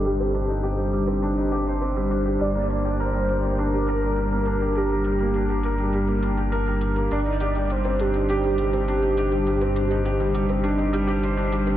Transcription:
<<
  \new Staff \with { instrumentName = "Soft synth lead" } { \time 4/4 \key c \dorian \tempo 4 = 102 g'2 r2 | d''4 c''4 bes'2 | g'2 r2 | d''4 c''8 g'2~ g'8~ |
g'2. r4 | }
  \new Staff \with { instrumentName = "Felt piano" } { \time 4/4 \key c \dorian g16 c'16 d'16 ees'16 g'16 g16 g16 c'16 d'16 ees'16 g'16 c''16 c'16 g16 d'16 g'16 | g16 bes16 d'16 g'16 bes'16 g16 g16 bes16 d'16 g'16 bes'16 g16 g16 bes16 d'16 g'16 | bes'16 g16 g16 bes16 d'16 g'16 bes'16 g16 g16 bes16 d'16 g'16 bes'16 g16 g16 bes16 | d'16 ees'16 g'16 g16 g16 c'16 d'16 ees'16 g'16 g16 g16 c'16 d'16 ees'16 g'16 g16 |
g16 c'16 d'16 ees'16 g'16 g16 g16 c'16 d'16 ees'16 g16 g'16 c''16 d'16 g16 c'16 | }
  \new Staff \with { instrumentName = "Detuned saw bass" } { \clef bass \time 4/4 \key c \dorian g,,1 | g,,1~ | g,,1 | g,,1~ |
g,,1 | }
  \new DrumStaff \with { instrumentName = "Drums" } \drummode { \time 4/4 hh16 hh16 hh16 hh16 hh16 hh16 hh16 hh16 hh16 hh16 hh16 hh16 hh16 hh16 hh16 hh16 | hh16 hh16 hh16 hh16 hh16 hh16 hh16 hh16 hh16 hh16 hh16 hh16 hh16 hh16 hh16 hh16 | hh16 hh16 hh16 hh16 hh16 hh16 hh16 hh16 hh16 hh16 hh16 hh16 hh16 hh16 hh16 hh16 | hh16 hh16 hh16 hh16 hh16 hh16 hh16 hh16 hh16 hh16 hh16 hh16 hh16 hh16 hh16 hh16 |
hh16 hh16 hh16 hh16 hh16 hh16 hh16 hh16 hh16 hh16 hh16 hh16 hh16 hh16 hh16 hh16 | }
>>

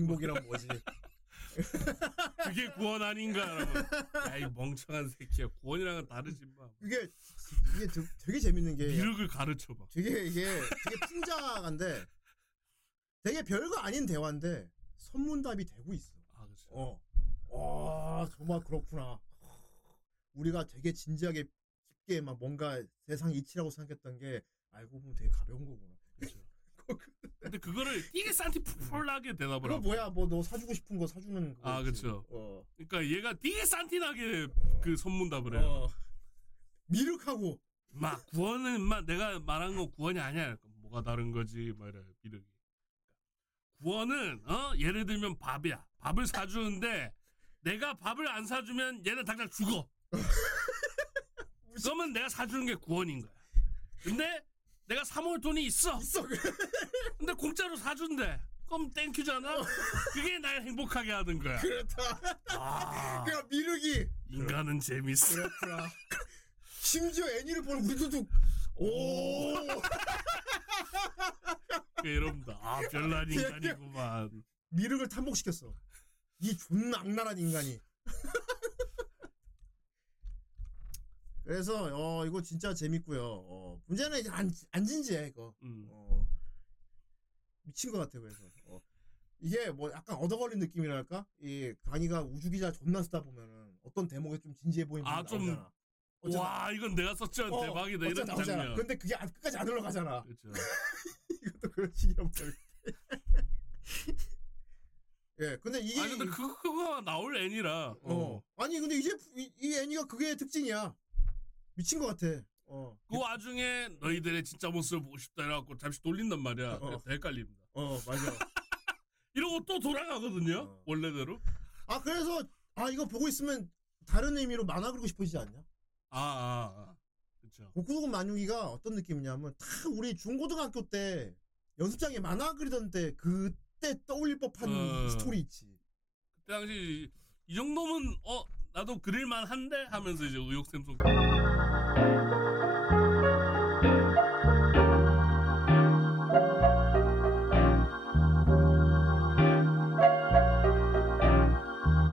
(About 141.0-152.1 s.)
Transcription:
<<
  \new Staff \with { instrumentName = "Upright piano" } { \time 12/8 \key ees \major \tempo 4. = 65 r4. <e' f'>8 bes'8 f'8 aes'8 des''8 aes'8 bes'8 f''8 bes'8 | <a' bes'>2 r8 <des'' e'' f''>8 <des'' f''>8 <g' ees''>8 <g' ees''>8 <d'' ees''>8 r4 | r2 r8 <des'' e'' f''>8 <des'' f''>8 <g' ees''>8 <g' ees''>8 <d'' ees''>8 r4 | }
  \new Staff \with { instrumentName = "Upright piano" } { \clef bass \time 12/8 \key ees \major <d aes c''>1. | <f g des'>8 r2 <f g des'>8 r2. | <f g des'>4. r1 r8 | }
  \new Staff \with { instrumentName = "Tonewheel organ" } { \time 12/8 \key ees \major <des' ges' ees'' a''>8 <d' f' aes' bes'>1~ <d' f' aes' bes'>4. | <bes des' f' g'>1. | <bes des' f' g'>1. | }
  \new Staff \with { instrumentName = "Clean electric guitar" } { \time 12/8 \key ees \major r4. <bes, aes c' d'>8 r2 r8 <bes, aes c' d'>8 r4 | <ees des' f' g'>8 r4 <ees des' f' g'>8 r2 r8 <ees des' f' g'>8 r4 | r4. <ees des' f' g'>8 r2 r8 <ees des' f' g'>8 r4 | }
  \new Staff \with { instrumentName = "Fingered electric bass" } { \clef bass \time 12/8 \key ees \major bes,,4. bes,4. f,4. f,8 r8 d,8 | ees,4. ees4. bes,,4. bes,,8 r8 ees,8 | ees,4. ees4. bes,,4. bes,,8 r8 ees,8 | }
>>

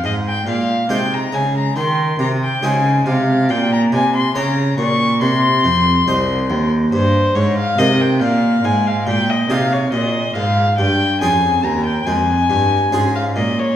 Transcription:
<<
  \new Staff \with { instrumentName = "Violin" } { \time 4/4 \key aes \major \tempo 4 = 70 ees''16 g''16 f''8 g''16 bes''16 aes''16 bes''16 c'''8 bes''16 g''16 aes''8 f''8 | g''16 bes''16 aes''16 c'''16 bes''8 des'''8 c'''4.~ c'''16 r16 | \key des \lydian c''8 des''16 f''16 ees''16 g''16 f''8 aes''16 f''16 g''16 ees''16 f''16 des''16 ees''8 | f''8 g''8 aes''8 bes''16 g''16 aes''4~ aes''16 f''16 ees''16 des''16 | }
  \new Staff \with { instrumentName = "Harpsichord" } { \time 4/4 \key aes \major r4 <aes ees' c''>4 r4 <aes ees' c''>4 | r4 <des' des''>4 r4 <ees' c''>4 | \key des \lydian r4 <ees' bes'>4 r4 <ees' aes'>4 | r4 <des' f' aes'>4 aes4 <des' f' aes'>4 | }
  \new Staff \with { instrumentName = "Harpsichord" } { \clef bass \time 4/4 \key aes \major aes,8 bes,8 c8 des8 ees8 c8 des8 c8 | bes,8 c8 des8 bes,8 c8 f,8 c,8 ees,8 | \key des \lydian g,8 aes,8 c8 bes,8 aes,8 bes,8 c8 bes,8 | aes,8 g,8 f,8 ees,8 f,8 g,8 aes,8 bes,8 | }
  \new Staff \with { instrumentName = "Cello" } { \clef bass \time 4/4 \key aes \major aes,8 bes,8 c8 des8 ees8 c8 des8 c8 | bes,8 c8 des8 bes,8 c8 f,8 c,8 ees,8 | \key des \lydian g,8 aes,8 c8 bes,8 aes,8 bes,8 c8 bes,8 | aes,8 g,8 f,8 ees,8 f,8 g,8 aes,8 bes,8 | }
>>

